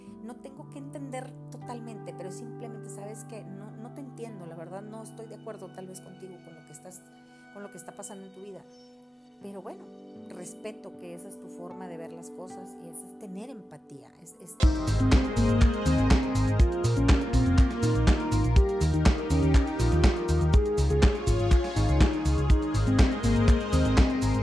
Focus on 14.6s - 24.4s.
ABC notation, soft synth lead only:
X:1
M:4/4
L:1/16
Q:1/4=122
K:Ab
V:1 name="Soft synth lead"
E2 z C2 z B,3 z C4- C z | F2 z D2 z C3 z E4- E z | G2 z E2 z D3 z F4- F z | A2 z A2 z F3 z E4- E z |
E2 z C2 z B,3 z C4- C z |]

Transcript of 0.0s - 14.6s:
no tengo que entender totalmente, pero simplemente sabes que no, no te entiendo, la verdad no estoy de acuerdo tal vez contigo con lo que estás, con lo que está pasando en tu vida pero bueno, respeto que esa es tu forma de ver las cosas y es, tener empatía, es,